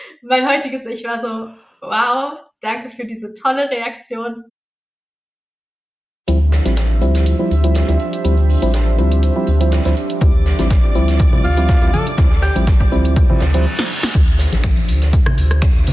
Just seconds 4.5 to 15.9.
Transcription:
6.28 sub bass D2, synth stab F3 G3 C4 E4, analog synth pad F3 D4 G4 C5 E5, closed hi-hat
6.52 snare, closed hi-hat
6.65 sub bass A1, synth stab F3 G3 C4 E4, snare, closed hi-hat
6.77 snare, closed hi-hat
7.01 sub bass D2, synth stab F3 G3 C4 E4, closed hi-hat
7.15 snare, closed hi-hat
7.26 closed hi-hat
7.39 synth stab F3 G3 C4 E4
7.51 sub bass D2, closed hi-hat
7.64 synth stab F3 G3 C4 E4, closed hi-hat
7.75 snare, closed hi-hat
7.88 sub bass D2, synth stab F3 G3 C4 E4, closed hi-hat
8.00 closed hi-hat
8.13 closed hi-hat
8.24 sub bass D2, synth stab F3 G3 C4 E4, closed hi-hat
8.37 closed hi-hat
8.50 open hi-hat
8.62 sub bass A1, synth stab F3 G3 C4 E4, closed hi-hat
8.74 snare, closed hi-hat
8.98 sub bass D2, synth stab F3 G3 C4 E4, closed hi-hat
9.11 closed hi-hat
9.23 closed hi-hat
9.36 synth stab F3 G3 C4 E4
9.47 sub bass D2, closed hi-hat
9.61 synth stab F3 G3 C4 E4, closed hi-hat
9.72 snare, closed hi-hat
9.85 sub bass D2, synth stab F3 G3 C4 E4, snare, closed hi-hat
9.97 closed hi-hat
10.10 closed hi-hat
10.21 sub bass D2, synth stab F3 G3 C4 E4, violin section D5 D6, kick, closed hi-hat
10.46 snare, closed hi-hat
10.59 sub bass A1, synth stab F3 G3 C4 E4, snare, closed hi-hat, high conga
10.70 kick, snare, closed hi-hat
10.95 sub bass D2, synth stab F3 G3 C4 E4, closed hi-hat
11.08 snare, closed hi-hat
11.19 kick, closed hi-hat
11.32 synth stab F3 G3 C4 E4, high conga, low conga
11.44 sub bass D2, alto saxophone F4, closed hi-hat
11.57 synth stab F3 G3 C4 E4, closed hi-hat
11.68 kick, snare, closed hi-hat
11.81 sub bass D2, synth stab F3 G3 C4 E4, closed hi-hat
11.93 alto saxophone A4, closed hi-hat, high conga, low conga
12.07 closed hi-hat
12.18 sub bass D2, synth stab F3 G3 C4 E4, kick, snare, closed hi-hat
12.32 snare
12.42 alto saxophone G4, snare, closed hi-hat
12.55 sub bass A1, synth stab F3 G3 C4 E4, closed hi-hat, high conga
12.67 kick, snare, closed hi-hat
12.80 kick
12.92 sub bass D2, synth stab F3 G3 C4 E4, closed hi-hat
13.05 closed hi-hat
13.16 kick, closed hi-hat, reverse cymbal
13.29 synth stab F3 G3 C4 E4, high conga, low conga
13.40 sub bass D2, snare, closed hi-hat
13.54 synth stab F3 G3 C4 E4, closed hi-hat
13.79 snare
14.03 snare
14.15 sub bass D2, analog synth pad D4 F4 G4 C5 E5, kick, closed hi-hat
14.28 closed hi-hat
14.39 snare, closed hi-hat, open hi-hat
14.52 sub bass A1, snare, closed hi-hat, high conga
14.64 finger snap, kick, snare, closed hi-hat, high conga
14.77 closed hi-hat, high conga
14.89 sub bass D2, closed hi-hat, open hi-hat
15.02 snare, closed hi-hat
15.13 kick, closed hi-hat
15.26 cross-stick, low conga
15.38 sub bass D2, closed hi-hat, open hi-hat
15.51 cross-stick, closed hi-hat
15.62 finger snap, kick, snare, closed hi-hat
15.75 sub bass D2, closed hi-hat
15.87 closed hi-hat, open hi-hat, low conga

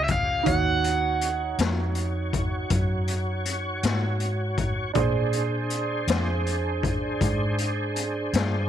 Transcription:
Already playing: fingered electric bass C#2, tonewheel organ C#4 F4 G4, grand piano F4 G4 C#5
0.04 overdriven electric guitar E5, closed hi-hat
0.09 overdriven electric guitar F5, kick
0.43 fingered electric bass D#2, grand piano D#4 F#4 C#5, tonewheel organ F#4, kick, closed hi-hat
0.47 tonewheel organ C#5, overdriven electric guitar F#5
0.84 closed hi-hat
1.21 closed hi-hat
1.58 fingered electric bass F2, snare, closed hi-hat
1.95 closed hi-hat
2.33 kick, closed hi-hat
2.70 fingered electric bass F#2, kick, closed hi-hat
3.08 closed hi-hat
3.45 closed hi-hat
3.83 fingered electric bass G#2, snare, closed hi-hat
4.20 closed hi-hat
4.58 kick, closed hi-hat
4.94 fingered electric bass A#2, grand piano D4 G#4, tonewheel organ D4 G#4 C5, kick, closed hi-hat
4.98 grand piano C5
5.33 closed hi-hat
5.70 closed hi-hat
6.07 fingered electric bass F2, snare, closed hi-hat
6.46 closed hi-hat
6.83 kick, closed hi-hat
7.21 fingered electric bass G#2, kick, closed hi-hat
7.58 closed hi-hat
7.96 closed hi-hat
8.33 fingered electric bass G2, snare, closed hi-hat

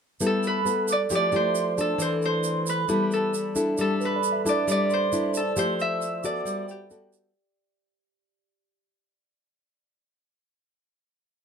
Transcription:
0.20 nylon-string guitar G3 B3 E4 A4, flute section A5, shaker
0.26 harp A4
0.43 harp B4, flute section B5, shaker
0.65 nylon-string guitar B3 E4 A4, shaker
0.88 flute section D6, shaker
0.92 harp D5
1.10 nylon-string guitar F3 A3 E4 G4, flute section D6, shaker
1.15 harp D5
1.32 nylon-string guitar A3 E4 G4, harp C5, flute section C6, shaker
1.55 shaker
1.78 nylon-string guitar A3 D4 A4, harp A4, flute section A5, shaker
1.98 nylon-string guitar E3, harp C5, flute section C6, shaker
2.22 harp C5, flute section C6, shaker
2.44 shaker
2.66 harp B4, flute section B5, shaker
2.89 nylon-string guitar G3 B3 E4 A4, shaker
3.11 harp A4, flute section A5, shaker
3.34 shaker
3.56 nylon-string guitar D4 E4 A4, shaker
3.78 nylon-string guitar G3, harp A4, flute section A5, shaker
3.99 tine electric piano B4, flute section B5, shaker
4.05 harp B4
4.16 tine electric piano D5
4.23 shaker
4.32 tine electric piano E5
4.45 nylon-string guitar D4 E4 A4, flute section D6, shaker
4.49 harp D5
4.68 nylon-string guitar G3, harp D5, flute section D6, shaker
4.89 flute section C6, shaker
4.93 harp C5
5.12 nylon-string guitar D4 E4 A4, shaker
5.33 flute section A5, shaker
5.37 harp A4
5.56 nylon-string guitar F3 A3 E4 G4, harp C5, flute section C6, shaker
5.77 flute section E6, shaker
5.81 harp E5
6.01 shaker
6.22 nylon-string guitar B3 F#4 A4, harp D5, flute section D6, shaker
6.45 nylon-string guitar G3, shaker
6.66 flute section G5, shaker
6.71 harp G4
6.90 nylon-string guitar B3 F#4 A4, shaker
7.13 shaker

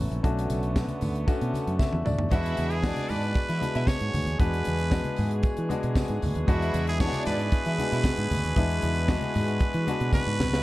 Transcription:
Already playing: french horn section F#3 A3 C#4, grand piano B3 C#4 E4 F#4
0.11 fingered electric bass A#1, closed hi-hat
0.23 fingered electric bass B1, french horn section D3 B3, grand piano A3 C#4 D4 F#4, kick, closed hi-hat, muted conga
0.37 closed hi-hat, muted conga
0.50 fingered electric bass B1, closed hi-hat, tambourine, high conga
0.63 closed hi-hat
0.76 kick, snare, tambourine, muted conga
0.88 closed hi-hat, muted conga, high conga
1.01 fingered electric bass D2, open hi-hat, tambourine, low conga
1.15 closed hi-hat
1.26 grand piano A3 C#4 D4 F#4, kick, closed hi-hat, tambourine, muted conga
1.41 fingered electric bass B2, closed hi-hat
1.54 closed hi-hat, tambourine, high conga
1.67 fingered electric bass F#2, closed hi-hat
1.79 grand piano E5, kick, snare, tambourine, muted conga, high conga
1.93 fingered electric bass E2, high tom
2.05 fingered electric bass D2, grand piano D5, mid tom, tambourine, high conga, low conga
2.19 fingered electric bass D#2, floor tom
2.31 fingered electric bass E2, french horn section E3 D4 F#4 G#4, grand piano G#3 B3 D4 F#4, string section E4 E5, muted trumpet F#4, kick, closed hi-hat, tambourine, low conga
2.46 closed hi-hat
2.57 fingered electric bass E2, closed hi-hat, tambourine, high conga
2.70 muted trumpet G#4, closed hi-hat
2.82 grand piano G#3 B3 D4 F#4, string section D4 D5, kick, snare, tambourine, muted conga
2.96 snare, closed hi-hat, muted conga, high conga
3.09 fingered electric bass G#2, muted trumpet B4, open hi-hat, tambourine, low conga
3.23 closed hi-hat
3.35 kick, closed hi-hat, tambourine, muted conga
3.48 fingered electric bass E3, string section E4 E5, closed hi-hat
3.60 grand piano G#3 B3 D4 F#4, closed hi-hat, tambourine, high conga
3.75 fingered electric bass B2, string section E4 E5, closed hi-hat
3.87 muted trumpet C#5, kick, snare, tambourine, muted conga, high conga
4.00 fingered electric bass G#2, closed hi-hat, muted conga
4.14 fingered electric bass D2, open hi-hat, tambourine, high conga, low conga
4.27 fingered electric bass D#2, closed hi-hat
4.38 fingered electric bass E2, grand piano G#3 B3 D4 F#4, muted trumpet B4, kick, closed hi-hat, tambourine, muted conga, low conga
4.54 closed hi-hat
4.65 fingered electric bass E2, closed hi-hat, tambourine, high conga
4.78 closed hi-hat
4.90 grand piano G#3 B3 D4 F#4, kick, snare, tambourine, muted conga
5.04 closed hi-hat, muted conga, high conga
5.16 fingered electric bass G#2, open hi-hat, tambourine, low conga
5.31 closed hi-hat
5.43 kick, closed hi-hat, tambourine, muted conga
5.57 fingered electric bass E3, closed hi-hat
5.69 grand piano G#3 B3 D4 F#4, closed hi-hat, tambourine, high conga
5.83 fingered electric bass B2, closed hi-hat
5.96 kick, snare, tambourine, muted conga, high conga
6.08 fingered electric bass G#2, closed hi-hat, muted conga
6.22 fingered electric bass D2, open hi-hat, tambourine, high conga, low conga
6.35 fingered electric bass D#2, closed hi-hat
6.47 fingered electric bass E2, grand piano G#3 B3 D4 F#4, string section E4 E5, muted trumpet F#4, kick, closed hi-hat, tambourine, muted conga, low conga
6.62 closed hi-hat, muted conga
6.74 fingered electric bass E2, closed hi-hat, tambourine, high conga
6.87 muted trumpet G#4, closed hi-hat
7.00 grand piano G#3 B3 D4 E4, string section D4 D5, muted trumpet C#5, kick, snare, tambourine
7.07 grand piano F#4
7.12 snare, closed hi-hat, muted conga, high conga
7.25 fingered electric bass G#2, muted trumpet B4, open hi-hat, tambourine, low conga
7.40 closed hi-hat
7.52 muted fingered electric bass stroke, kick, closed hi-hat, tambourine
7.65 fingered electric bass E3, string section E4 E5, closed hi-hat, muted conga
7.78 grand piano G#3 B3 D4 F#4, closed hi-hat, tambourine, high conga
7.92 fingered electric bass B2, string section E4 E5, closed hi-hat
8.04 kick, snare, tambourine, muted conga, high conga
8.16 fingered electric bass G#2, closed hi-hat
8.31 fingered electric bass D2, open hi-hat, tambourine, high conga, low conga
8.44 fingered electric bass D#2, closed hi-hat
8.56 fingered electric bass E2, grand piano G#3 B3 D4 E4, kick, closed hi-hat, tambourine, low conga
8.71 closed hi-hat
8.82 fingered electric bass E2, closed hi-hat, tambourine, high conga
8.95 closed hi-hat
9.08 grand piano G#3 B3 D4 F#4, kick, snare, tambourine
9.21 snare, closed hi-hat, muted conga, high conga
9.34 fingered electric bass G#2, open hi-hat, tambourine, low conga
9.48 closed hi-hat
9.60 kick, closed hi-hat, tambourine, muted conga
9.74 fingered electric bass E3, closed hi-hat, muted conga
9.86 grand piano G#3 B3 D4 F#4, closed hi-hat, tambourine, high conga
10.00 fingered electric bass B2, closed hi-hat
10.13 muted trumpet B4, kick, snare, tambourine, muted conga, high conga
10.27 fingered electric bass G#2
10.40 fingered electric bass C2, snare, tambourine, high conga, low conga
10.53 fingered electric bass C#2, snare

